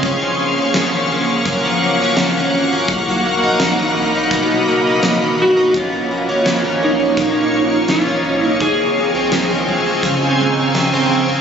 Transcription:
0.00 0.54 F#1 loud
0.00 0.11 C#3 medium
0.00 0.21 F3 soft
0.00 0.11 G#3 medium
0.00 8.56 A#3 medium
0.00 2.85 F5 medium
0.00 5.71 F#5 medium
0.00 2.86 C#6 medium
0.00 kick loud
0.00 closed hi-hat medium
0.05 0.57 C#4 medium
0.22 0.75 F3 medium
0.40 1.12 A#3 medium
0.57 1.08 F1 medium
0.57 0.93 C#4 medium
0.74 1.64 F3 soft
0.74 snare loud
0.74 closed hi-hat medium
0.94 1.28 C#4 medium
1.11 1.61 F#1 medium
1.11 1.83 A#3 medium
1.30 1.46 C#4 medium
1.46 2.89 F#2 medium
1.46 2.00 C#4 soft
1.46 kick medium
1.46 closed hi-hat medium
1.65 2.18 F3 soft
1.81 2.49 F#1 medium
1.81 2.55 A#3 medium
2.02 2.36 C#4 medium
2.17 2.97 F3 medium
2.17 snare medium
2.17 closed hi-hat medium
2.37 2.72 C#4 medium
2.53 2.87 G#1 medium
2.53 3.26 A#3 medium
2.73 2.90 C#4 medium
2.88 3.40 B1 medium
2.88 3.42 D#4 medium
2.88 5.72 D#5 medium
2.88 5.72 B5 medium
2.88 kick loud
2.88 closed hi-hat medium
3.09 3.61 F#3 soft
3.26 3.97 A#3 medium
3.42 3.93 A#1 medium
3.42 3.78 D#4 medium
3.60 4.49 F#3 soft
3.60 snare medium
3.60 closed hi-hat medium
3.79 4.14 D#4 medium
3.96 4.47 B1 medium
3.96 4.68 A#3 medium
4.15 4.32 D#4 medium
4.31 5.75 B2 medium
4.31 4.86 D#4 medium
4.31 kick medium
4.31 closed hi-hat medium
4.50 5.03 F#3 soft
4.67 5.35 F#1 medium
4.67 5.39 A#3 medium
4.87 5.21 D#4 medium
5.03 5.82 F#3 soft
5.03 snare medium
5.03 closed hi-hat medium
5.22 5.56 D#4 medium
5.39 5.73 G#1 medium
5.39 6.11 A#3 soft
5.39 5.77 F#4 medium
5.57 5.75 D#4 medium
5.74 6.25 A#1 medium
5.74 7.16 A#2 medium
5.74 6.28 C#4 soft
5.74 6.84 F4 medium
5.74 8.57 C#5 medium
5.74 11.40 F5 medium
5.74 8.58 C#6 medium
5.74 kick medium
5.74 closed hi-hat medium
5.92 6.46 F3 soft
6.11 6.81 A#3 medium
6.29 6.80 G#1 medium
6.29 6.64 C#4 medium
6.45 7.35 F3 medium
6.45 7.24 C#5 medium
6.45 snare loud
6.45 closed hi-hat medium
6.64 6.99 C#4 medium
6.83 7.33 A#1 loud
6.83 7.53 A#3 medium
6.83 7.91 D#4 medium
7.00 7.18 C#4 medium
7.17 8.60 A#2 medium
7.17 7.72 C#4 medium
7.17 kick medium
7.17 closed hi-hat medium
7.35 7.89 F3 soft
7.53 8.21 A#1 medium
7.53 8.23 A#3 soft
7.72 8.06 C#4 medium
7.88 8.79 F3 medium
7.88 8.45 F4 medium
7.88 snare medium
7.88 closed hi-hat medium
8.06 8.43 C#4 medium
8.25 8.59 C2 medium
8.25 8.67 A#3 medium
8.43 8.61 C#4 medium
8.43 8.64 D#4 medium
8.60 9.11 C#2 medium
8.60 9.14 C4 soft
8.60 11.40 C4 medium
8.60 11.07 G#4 medium
8.60 11.40 G#5 medium
8.60 11.40 C#6 medium
8.60 kick medium
8.60 closed hi-hat medium
8.79 9.32 F3 medium
8.98 9.67 G#3 medium
9.14 9.65 C2 medium
9.14 9.49 C4 medium
9.32 10.22 F3 medium
9.32 snare medium
9.32 closed hi-hat medium
9.50 9.85 C4 medium
9.68 10.19 C#2 medium
9.68 10.39 G#3 medium
9.86 10.03 C4 medium
10.03 11.40 C#3 medium
10.03 10.57 C4 medium
10.03 10.82 F5 soft
10.03 kick medium
10.03 closed hi-hat medium
10.22 10.75 F3 soft
10.26 11.02 G#5 soft
10.39 11.07 G#1 medium
10.39 11.10 G#3 medium
10.49 11.23 A#5 soft
10.58 10.92 C4 medium
10.75 11.40 F3 medium
10.75 snare medium
10.75 closed hi-hat medium
10.94 11.28 C4 medium
11.11 11.40 F1 medium
11.11 11.40 G#3 medium
11.30 11.40 C4 medium

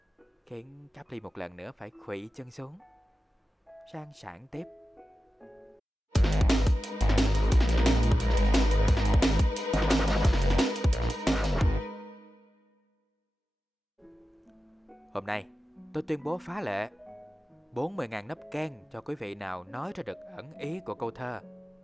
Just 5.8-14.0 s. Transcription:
6.15 6.65 G#1 loud
6.15 11.57 G#3 medium
6.15 11.57 D#4 medium
6.15 11.57 A#4 medium
6.15 11.57 B4 medium
6.15 kick loud
6.15 closed hi-hat loud
6.24 snare medium
6.24 snare soft
6.32 closed hi-hat medium
6.41 kick loud
6.49 snare loud
6.49 closed hi-hat loud
6.49 open hi-hat medium
6.58 snare soft
6.67 kick loud
6.67 closed hi-hat medium
6.84 closed hi-hat loud
6.84 closed hi-hat medium
7.01 7.51 G#1 medium
7.01 closed hi-hat medium
7.09 snare soft
7.18 snare loud
7.18 closed hi-hat loud
7.18 closed hi-hat medium
7.26 snare medium
7.26 snare soft
7.35 snare soft
7.35 closed hi-hat medium
7.43 closed hi-hat soft
7.51 8.36 A#1 loud
7.51 kick loud
7.51 closed hi-hat loud
7.51 closed hi-hat medium
7.60 snare medium
7.60 snare soft
7.69 snare medium
7.69 closed hi-hat medium
7.77 snare soft
7.86 snare loud
7.86 closed hi-hat loud
7.86 closed hi-hat medium
7.95 snare soft
8.03 closed hi-hat medium
8.12 kick loud
8.20 closed hi-hat medium
8.29 snare soft
8.37 8.87 G#1 medium
8.37 closed hi-hat medium
8.45 closed hi-hat soft
8.54 snare loud
8.54 closed hi-hat loud
8.54 closed hi-hat medium
8.63 snare soft
8.71 closed hi-hat medium
8.88 9.38 G#1 loud
8.88 kick loud
8.88 closed hi-hat medium
8.97 snare medium
8.97 snare soft
9.05 closed hi-hat medium
9.14 kick loud
9.22 snare loud
9.22 closed hi-hat medium
9.22 open hi-hat medium
9.30 snare soft
9.39 kick loud
9.39 closed hi-hat medium
9.56 closed hi-hat medium
9.73 10.23 G#1 medium
9.73 closed hi-hat medium
9.82 snare soft
9.90 snare loud
9.90 closed hi-hat medium
9.99 snare soft
9.99 snare medium
10.07 snare loud
10.07 closed hi-hat medium
10.07 open hi-hat medium
10.16 snare loud
10.16 open hi-hat medium
10.24 10.57 F#1 loud
10.24 kick loud
10.24 snare loud
10.24 closed hi-hat medium
10.24 open hi-hat medium
10.33 snare loud
10.33 snare soft
10.33 open hi-hat medium
10.42 snare soft
10.42 closed hi-hat medium
10.50 snare soft
10.50 closed hi-hat medium
10.58 snare loud
10.58 closed hi-hat medium
10.67 snare soft
10.76 closed hi-hat medium
10.84 kick loud
10.93 11.08 A#1 loud
10.93 closed hi-hat medium
11.01 snare soft
11.10 closed hi-hat medium
11.19 closed hi-hat soft
11.27 11.60 G#1 loud
11.27 snare loud
11.27 closed hi-hat medium
11.27 open hi-hat medium
11.36 snare soft
11.43 snare loud
11.43 closed hi-hat medium
11.52 snare soft
11.61 11.77 G#1 loud
11.61 11.77 G#3 medium
11.61 11.77 D#4 medium
11.61 11.77 A#4 medium
11.61 11.77 B4 medium
11.61 kick loud

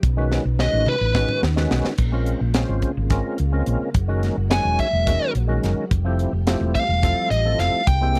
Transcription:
0.02 0.37 B1 loud
0.02 1.96 C#3 medium
0.02 1.97 B3 medium
0.02 1.97 D#4 medium
0.02 kick loud
0.02 closed hi-hat medium
0.17 0.45 D#3 medium
0.17 0.45 G#3 medium
0.17 0.45 C#4 medium
0.17 0.45 F#4 medium
0.17 0.45 B4 loud
0.32 snare medium
0.45 0.68 B1 medium
0.59 0.96 D#3 medium
0.59 0.96 G#3 medium
0.59 0.96 C#4 medium
0.59 0.97 F#4 medium
0.59 0.97 B4 medium
0.59 0.87 D#5 loud
0.59 snare medium
0.73 0.84 A1 medium
0.86 1.40 B4 medium
0.86 mid tom medium
1.01 1.24 A1 medium
1.14 1.42 D#3 medium
1.14 1.42 G#3 medium
1.14 1.42 C#4 medium
1.14 1.43 F#4 medium
1.14 1.43 B4 medium
1.14 kick loud
1.14 snare medium
1.29 mid tom medium
1.43 1.65 D#2 medium
1.43 snare medium
1.56 1.93 D#3 medium
1.56 1.94 G#3 medium
1.56 1.94 C#4 medium
1.56 1.94 F#4 medium
1.56 1.94 B4 loud
1.56 snare medium
1.71 1.82 B1 medium
1.71 snare loud
1.85 snare medium
1.98 2.32 A#1 medium
1.98 3.92 C#3 medium
1.98 3.92 G#3 medium
1.98 5.86 A#3 medium
1.98 3.92 F4 medium
1.98 kick loud
1.98 closed hi-hat medium
1.98 crash medium
2.12 2.40 G#3 medium
2.12 2.40 C4 medium
2.12 2.40 C#4 medium
2.12 2.41 F4 medium
2.12 2.41 A#4 medium
2.26 closed hi-hat medium
2.41 2.63 A#1 medium
2.54 2.91 G#3 medium
2.54 2.91 C4 medium
2.54 2.92 C#4 medium
2.54 2.92 F4 medium
2.54 2.92 C5 loud
2.54 snare loud
2.54 closed hi-hat medium
2.69 2.80 G#1 medium
2.82 kick medium
2.82 closed hi-hat medium
2.97 3.20 G#1 medium
3.10 3.38 G#3 medium
3.10 3.38 C4 medium
3.10 3.38 C#4 medium
3.10 3.39 F4 medium
3.10 3.39 A#4 medium
3.10 kick loud
3.10 snare soft
3.10 closed hi-hat medium
3.38 3.62 C#2 medium
3.38 closed hi-hat medium
3.52 3.89 G#3 medium
3.52 3.89 C4 medium
3.52 3.90 C#4 medium
3.52 3.90 F4 medium
3.52 3.90 A#4 loud
3.66 3.78 A#1 medium
3.66 closed hi-hat medium
3.81 muted fingered electric bass stroke soft
3.94 4.28 F#1 loud
3.94 5.89 F#3 medium
3.94 5.89 G#3 medium
3.94 5.89 F#4 medium
3.94 kick loud
3.94 closed hi-hat medium
4.08 4.36 D#3 medium
4.08 4.36 G#3 medium
4.08 4.36 C#4 medium
4.08 4.37 F#4 medium
4.08 4.37 A#4 loud
4.23 snare soft
4.23 closed hi-hat medium
4.37 4.60 F#1 medium
4.50 4.87 D#3 medium
4.50 4.87 G#3 medium
4.50 4.88 C#4 medium
4.50 4.88 F#4 medium
4.50 4.88 C#5 medium
4.50 4.78 G#5 medium
4.50 snare loud
4.50 closed hi-hat medium
4.65 4.76 E1 medium
4.79 5.31 E5 medium
4.79 kick medium
4.79 closed hi-hat medium
4.93 5.15 E1 medium
5.06 5.34 D#3 medium
5.06 5.34 G#3 medium
5.06 5.34 C#4 medium
5.06 5.35 F#4 medium
5.06 5.35 A#4 medium
5.06 kick loud
5.06 snare soft
5.06 closed hi-hat medium
5.35 5.57 A#1 medium
5.35 closed hi-hat medium
5.48 5.85 D#3 loud
5.48 5.85 G#3 medium
5.48 5.86 C#4 medium
5.48 5.86 F#4 medium
5.48 5.86 A#4 loud
5.63 5.75 F#1 medium
5.63 snare soft
5.63 closed hi-hat medium
5.78 muted fingered electric bass stroke soft
5.91 6.25 F1 loud
5.91 7.85 F3 medium
5.91 7.86 G3 medium
5.91 7.85 A3 medium
5.91 7.85 G4 medium
5.91 kick loud
5.91 closed hi-hat medium
6.05 6.32 F3 medium
6.05 6.33 A3 medium
6.05 6.33 C4 medium
6.05 6.33 E4 medium
6.05 6.33 G4 loud
6.19 closed hi-hat medium
6.33 6.55 F1 medium
6.47 6.84 F3 medium
6.47 6.84 A3 medium
6.47 6.84 C4 medium
6.47 6.84 E4 medium
6.47 6.84 G4 loud
6.47 snare loud
6.47 closed hi-hat medium
6.61 6.72 E1 medium
6.75 7.27 F5 medium
6.75 kick medium
6.75 closed hi-hat medium
6.89 7.11 E1 loud
7.03 7.31 F3 medium
7.03 7.31 A3 medium
7.03 7.31 C4 medium
7.03 7.31 E4 medium
7.03 7.31 A4 medium
7.03 kick loud
7.03 snare soft
7.03 closed hi-hat medium
7.30 7.53 A1 medium
7.30 7.58 D#5 medium
7.30 closed hi-hat medium
7.45 7.82 F3 medium
7.45 7.82 A3 medium
7.45 7.82 C4 medium
7.45 7.83 E4 medium
7.45 7.83 A4 medium
7.59 7.70 F1 medium
7.59 7.87 F5 medium
7.59 snare soft
7.59 closed hi-hat medium
7.74 muted fingered electric bass stroke soft
7.86 8.20 C2 loud
7.86 8.20 C3 medium
7.86 8.20 G#3 medium
7.86 8.20 A#3 medium
7.86 8.20 E4 medium
7.86 8.20 G5 medium
7.86 kick loud
7.86 closed hi-hat medium
8.01 8.20 G#3 medium
8.01 8.20 A#3 medium
8.01 8.20 C4 medium
8.01 8.20 E4 medium
8.01 8.20 G4 medium
8.15 snare soft
8.15 closed hi-hat medium

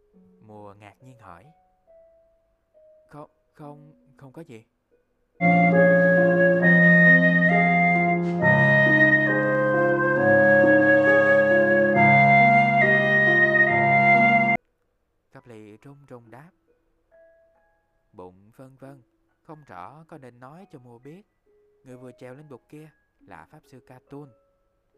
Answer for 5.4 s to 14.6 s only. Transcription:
5.40 6.58 A#1 soft
5.40 6.00 C#4 soft
5.40 5.72 F5 soft
5.72 6.44 G#4 soft
5.72 6.60 C#5 soft
6.17 6.61 F4 soft
6.62 8.36 F2 soft
6.62 7.51 D#5 medium
7.06 7.78 C4 soft
7.49 8.23 G#4 soft
7.49 8.12 F5 soft
7.95 8.40 F4 soft
8.40 10.14 C#2 soft
8.40 9.29 D#5 medium
8.86 9.56 D#4 soft
9.27 10.00 G#4 soft
9.27 10.18 C5 medium
9.73 10.44 F4 soft
10.16 10.89 G#2 soft
10.16 11.93 C#5 medium
10.63 11.34 D#4 soft
11.07 11.78 G#4 soft
11.51 11.95 F4 soft
11.94 13.65 C#2 soft
11.94 12.83 F5 medium
12.40 13.08 A#3 soft
12.81 13.51 G4 soft
12.81 13.69 D#5 medium
13.27 13.97 F4 soft
13.67 14.56 C#2 soft
13.67 14.56 F5 medium
14.15 14.56 A#3 soft

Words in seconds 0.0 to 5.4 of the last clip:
Mùa ngạc nhiên hỏi. Không, không, không có gì.